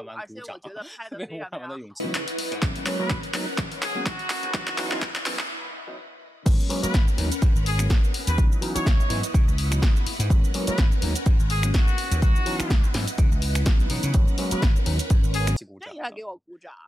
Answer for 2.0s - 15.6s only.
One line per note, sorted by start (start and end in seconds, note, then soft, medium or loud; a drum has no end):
2.00 2.10 C#2 medium
2.00 2.12 E3 medium
2.00 2.12 F#3 medium
2.00 2.12 B3 medium
2.00 2.12 C#4 medium
2.00 2.60 E4 medium
2.00 4.50 B4 medium
2.00 2.60 D#5 medium
2.00 2.59 F#5 medium
2.04 2.12 D#4 medium
2.14 2.24 C#3 medium
2.14 clap medium
2.14 closed hi-hat medium
2.28 closed hi-hat medium
2.38 muted slap bass stroke soft
2.38 open hi-hat loud
2.51 2.60 G#2 loud
2.51 closed hi-hat soft
2.62 2.83 F#3 medium
2.62 2.83 G#3 medium
2.62 2.84 A#3 medium
2.62 2.84 B3 medium
2.62 4.52 C#4 medium
2.62 2.84 C#4 medium
2.62 4.52 A#4 medium
2.62 5.47 F#5 medium
2.62 kick loud
2.62 clap medium
2.62 closed hi-hat medium
2.76 closed hi-hat medium
2.86 2.97 F#3 medium
2.86 2.97 G#3 medium
2.86 2.97 A#3 medium
2.86 2.97 B3 medium
2.86 2.97 C#4 medium
2.86 clap medium
2.86 open hi-hat loud
2.99 3.13 F#3 medium
2.99 3.14 G#3 medium
2.99 3.14 A#3 medium
2.99 3.14 B3 medium
2.99 3.14 C#4 medium
2.99 3.17 B4 medium
3.10 kick loud
3.10 clap medium
3.10 closed hi-hat medium
3.23 closed hi-hat soft
3.34 3.44 D#2 medium
3.34 3.44 F#3 medium
3.34 3.45 G#3 medium
3.34 3.45 A#3 medium
3.34 3.45 B3 medium
3.34 3.45 D#4 loud
3.34 clap medium
3.34 open hi-hat loud
3.58 3.68 G#2 medium
3.58 kick loud
3.58 clap medium
3.58 closed hi-hat medium
3.71 4.02 G#1 medium
3.71 closed hi-hat soft
3.82 4.01 G#4 loud
3.82 clap medium
3.82 open hi-hat loud
3.95 4.04 F#3 medium
3.95 4.04 G#3 medium
3.95 4.04 A#3 medium
3.95 4.04 B3 medium
3.95 4.04 C#4 medium
4.06 4.16 G#2 medium
4.06 4.52 F#4 loud
4.06 kick loud
4.06 clap medium
4.06 closed hi-hat medium
4.19 closed hi-hat medium
4.30 clap medium
4.30 open hi-hat loud
4.43 4.52 D#2 loud
4.43 closed hi-hat soft
4.54 4.75 E3 medium
4.54 4.76 F#3 medium
4.54 4.76 B3 medium
4.54 4.76 C#4 medium
4.54 4.76 D#4 medium
4.54 5.49 E4 medium
4.54 5.22 F#4 medium
4.54 5.49 B4 medium
4.54 5.49 D#5 medium
4.54 kick loud
4.54 clap medium
4.54 closed hi-hat medium
4.67 clap medium
4.67 closed hi-hat medium
4.77 4.88 E3 medium
4.77 4.88 F#3 medium
4.77 4.89 B3 medium
4.77 4.89 C#4 medium
4.77 4.89 D#4 medium
4.77 clap medium
4.77 open hi-hat loud
4.91 5.05 E3 medium
4.91 5.06 F#3 medium
4.91 5.06 B3 medium
4.91 5.06 C#4 medium
4.91 5.06 D#4 medium
4.91 clap medium
5.02 5.12 C#2 loud
5.02 kick loud
5.02 clap loud
5.02 closed hi-hat medium
5.15 clap medium
5.15 closed hi-hat soft
5.26 5.36 G#2 medium
5.26 5.37 E3 medium
5.26 5.37 F#3 medium
5.26 5.37 B3 medium
5.26 5.37 C#4 medium
5.26 5.37 E4 loud
5.26 clap loud
5.26 open hi-hat loud
5.39 clap medium
5.87 5.96 E3 medium
5.87 5.96 F#3 medium
5.87 5.96 B3 medium
5.87 5.96 C#4 medium
5.87 5.96 D#4 medium
6.45 6.56 G#1 loud
6.45 6.67 F#3 medium
6.45 6.67 G#3 medium
6.45 6.67 A#3 medium
6.45 6.68 B3 medium
6.45 8.36 C#4 medium
6.45 6.68 C#4 medium
6.45 8.36 A#4 medium
6.45 8.36 B4 medium
6.45 8.36 F#5 medium
6.45 kick loud
6.45 closed hi-hat medium
6.45 crash loud
6.45 shaker medium
6.60 shaker soft
6.69 6.80 F#3 medium
6.69 6.80 G#3 medium
6.69 6.80 A#3 medium
6.69 6.81 B3 medium
6.69 6.81 C#4 medium
6.69 open hi-hat loud
6.83 6.97 F#3 medium
6.83 6.97 G#3 medium
6.83 6.97 A#3 medium
6.83 6.98 B3 medium
6.83 6.98 C#4 medium
6.83 7.01 B4 medium
6.83 muted slap bass stroke soft
6.83 closed hi-hat medium
6.83 shaker medium
6.94 7.04 G#1 loud
6.94 kick loud
6.94 snare loud
6.94 closed hi-hat medium
6.94 shaker medium
7.08 shaker soft
7.17 7.28 D#2 medium
7.17 7.28 F#3 medium
7.17 7.28 G#3 medium
7.17 7.28 A#3 medium
7.17 7.28 B3 medium
7.17 7.29 D#4 loud
7.17 open hi-hat medium
7.32 closed hi-hat medium
7.32 shaker medium
7.42 7.52 G#2 medium
7.42 kick loud
7.42 closed hi-hat medium
7.42 shaker medium
7.55 7.86 G#1 medium
7.55 shaker soft
7.66 7.85 G#4 loud
7.66 open hi-hat loud
7.79 7.88 F#3 medium
7.79 7.88 G#3 medium
7.79 7.88 A#3 medium
7.79 7.88 B3 medium
7.79 7.88 C#4 medium
7.79 finger snap medium
7.79 closed hi-hat medium
7.79 shaker medium
7.90 8.00 G#2 medium
7.90 kick loud
7.90 snare loud
7.90 closed hi-hat medium
7.90 shaker medium
8.04 shaker soft
8.14 open hi-hat loud
8.27 8.36 D#2 loud
8.27 8.44 B4 medium
8.27 closed hi-hat medium
8.27 shaker medium
8.38 8.49 C#2 loud
8.38 8.59 E3 medium
8.38 8.60 F#3 medium
8.38 8.60 B3 medium
8.38 8.60 C#4 medium
8.38 8.60 D#4 medium
8.38 10.28 E4 medium
8.38 15.56 B4 medium
8.38 10.28 D#5 medium
8.38 15.56 F#5 medium
8.38 kick loud
8.38 closed hi-hat medium
8.38 shaker medium
8.52 shaker soft
8.61 8.72 E3 medium
8.61 8.72 F#3 medium
8.61 8.73 B3 medium
8.61 8.73 C#4 medium
8.61 8.73 D#4 medium
8.61 open hi-hat loud
8.75 8.89 E3 medium
8.75 8.90 F#3 medium
8.75 8.90 B3 medium
8.75 8.90 C#4 medium
8.75 8.90 D#4 medium
8.75 9.24 C#5 loud
8.75 muted slap bass stroke soft
8.75 closed hi-hat medium
8.75 shaker medium
8.86 8.96 C#2 loud
8.86 kick loud
8.86 snare loud
8.86 closed hi-hat medium
8.86 shaker medium
9.00 shaker soft
9.09 9.20 G#2 medium
9.09 9.20 E3 medium
9.09 9.21 F#3 medium
9.09 9.20 B3 medium
9.09 9.21 C#4 medium
9.09 9.21 E4 loud
9.09 open hi-hat loud
9.23 closed hi-hat medium
9.23 shaker medium
9.34 9.45 C#3 medium
9.34 kick loud
9.34 closed hi-hat medium
9.34 shaker medium
9.47 9.78 C#2 medium
9.47 shaker soft
9.58 open hi-hat loud
9.71 9.80 E3 medium
9.71 9.80 F#3 medium
9.71 9.80 B3 medium
9.71 9.80 C#4 medium
9.71 9.80 D#4 medium
9.71 finger snap medium
9.71 closed hi-hat medium
9.71 shaker medium
9.82 9.93 C#3 medium
9.82 kick loud
9.82 snare loud
9.82 closed hi-hat medium
9.82 shaker medium
9.96 shaker soft
10.06 muted slap bass stroke soft
10.06 open hi-hat loud
10.19 10.28 G#2 medium
10.19 closed hi-hat medium
10.19 shaker medium
10.29 10.40 G#1 loud
10.29 10.51 F#3 medium
10.29 10.51 G#3 medium
10.29 10.52 A#3 medium
10.29 10.52 B3 medium
10.29 10.52 C#4 medium
10.29 12.20 C#4 medium
10.29 12.21 A#4 medium
10.29 kick loud
10.29 closed hi-hat medium
10.29 shaker medium
10.44 shaker soft
10.54 10.65 F#3 medium
10.54 10.65 G#3 medium
10.54 10.65 A#3 medium
10.54 10.65 B3 medium
10.54 10.65 C#4 medium
10.54 open hi-hat loud
10.67 10.82 F#3 medium
10.67 10.82 G#3 medium
10.67 10.82 A#3 medium
10.67 10.82 B3 medium
10.67 10.82 C#4 medium
10.67 10.85 B4 medium
10.67 muted slap bass stroke soft
10.67 closed hi-hat medium
10.67 shaker medium
10.78 10.88 G#1 loud
10.78 kick loud
10.78 snare loud
10.78 closed hi-hat medium
10.78 shaker medium
10.92 shaker soft
11.02 11.12 D#2 medium
11.02 11.13 F#3 medium
11.02 11.13 G#3 medium
11.02 11.13 A#3 medium
11.02 11.13 B3 medium
11.02 11.13 D#4 loud
11.02 open hi-hat loud
11.15 closed hi-hat medium
11.15 shaker medium
11.26 11.37 G#2 medium
11.26 kick loud
11.26 closed hi-hat medium
11.26 shaker medium
11.39 11.70 G#1 medium
11.39 shaker soft
11.50 11.69 G#4 loud
11.50 open hi-hat loud
11.63 11.72 F#3 medium
11.63 11.72 G#3 medium
11.63 11.72 A#3 medium
11.63 11.72 B3 medium
11.63 11.72 C#4 medium
11.63 finger snap medium
11.63 closed hi-hat medium
11.63 shaker medium
11.74 11.85 G#2 medium
11.74 12.20 F#4 loud
11.74 kick loud
11.74 snare loud
11.74 closed hi-hat medium
11.74 shaker medium
11.88 shaker soft
11.98 open hi-hat loud
12.11 12.20 D#2 loud
12.11 closed hi-hat medium
12.11 shaker medium
12.22 12.32 C#2 loud
12.22 12.44 E3 medium
12.22 12.44 F#3 medium
12.22 12.44 B3 medium
12.22 12.44 C#4 medium
12.22 12.44 D#4 medium
12.22 14.12 E4 medium
12.22 12.90 F#4 medium
12.22 14.12 D#5 medium
12.22 kick loud
12.22 closed hi-hat medium
12.22 shaker medium
12.36 shaker soft
12.46 12.57 E3 medium
12.46 12.57 F#3 medium
12.46 12.57 B3 medium
12.46 12.57 C#4 medium
12.46 12.57 D#4 medium
12.46 open hi-hat loud
12.59 12.73 E3 medium
12.59 12.74 F#3 medium
12.59 12.74 B3 medium
12.59 12.74 C#4 medium
12.59 12.74 D#4 medium
12.59 finger snap medium
12.59 muted slap bass stroke soft
12.59 closed hi-hat medium
12.59 shaker medium
12.70 12.81 C#2 loud
12.70 kick loud
12.70 snare loud
12.70 closed hi-hat medium
12.70 shaker medium
12.84 shaker soft
12.94 13.05 G#2 medium
12.94 13.04 E3 medium
12.94 13.05 F#3 medium
12.94 13.05 B3 medium
12.94 13.05 C#4 medium
12.94 13.05 E4 loud
12.94 snare medium
12.94 open hi-hat loud
13.08 closed hi-hat medium
13.08 shaker medium
13.18 13.28 C#3 medium
13.18 kick loud
13.18 closed hi-hat medium
13.18 shaker medium
13.31 13.62 C#2 medium
13.31 shaker soft
13.42 open hi-hat loud
13.55 finger snap medium
13.55 closed hi-hat medium
13.55 shaker medium
13.66 kick loud
13.66 snare loud
13.66 closed hi-hat soft
13.66 shaker medium
13.80 shaker soft
13.90 14.00 B2 loud
13.90 14.12 E3 medium
13.90 14.12 F#3 medium
13.90 14.12 B3 medium
13.90 14.12 C#4 medium
13.90 14.12 D#4 medium
13.90 open hi-hat medium
14.03 14.12 C#3 medium
14.03 closed hi-hat medium
14.03 shaker medium
14.14 14.24 G#1 loud
14.14 14.36 F#3 medium
14.14 14.36 G#3 medium
14.14 14.36 A#3 medium
14.14 14.36 B3 medium
14.14 15.56 C#4 medium
14.14 14.36 C#4 medium
14.14 15.56 A#4 medium
14.14 kick loud
14.14 closed hi-hat medium
14.14 shaker medium
14.28 shaker soft
14.38 14.49 F#3 medium
14.38 14.49 G#3 medium
14.38 14.49 A#3 medium
14.38 14.49 B3 medium
14.38 14.49 C#4 medium
14.38 open hi-hat loud
14.51 14.66 F#3 medium
14.51 14.66 G#3 medium
14.51 14.66 A#3 medium
14.51 14.66 B3 medium
14.51 14.66 C#4 medium
14.51 14.69 B4 medium
14.51 muted slap bass stroke soft
14.51 closed hi-hat medium
14.51 shaker medium
14.62 14.73 G#1 loud
14.62 kick loud
14.62 snare loud
14.62 closed hi-hat medium
14.62 shaker medium
14.76 shaker soft
14.86 14.97 D#2 medium
14.86 14.96 F#3 medium
14.86 14.97 G#3 medium
14.86 14.97 A#3 medium
14.86 14.97 B3 medium
14.86 14.97 D#4 loud
14.86 open hi-hat medium
14.99 closed hi-hat medium
14.99 shaker medium
15.10 15.21 G#2 medium
15.10 kick loud
15.10 closed hi-hat medium
15.10 shaker medium
15.23 15.54 G#1 medium
15.23 shaker soft
15.34 15.53 G#4 loud
15.34 open hi-hat loud
15.47 15.56 F#3 medium
15.47 15.56 G#3 medium
15.47 15.56 A#3 medium
15.47 15.56 B3 medium
15.47 15.56 C#4 medium
15.47 finger snap medium
15.47 closed hi-hat medium
15.47 shaker medium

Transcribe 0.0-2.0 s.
而且我觉得 拍的非常非常好。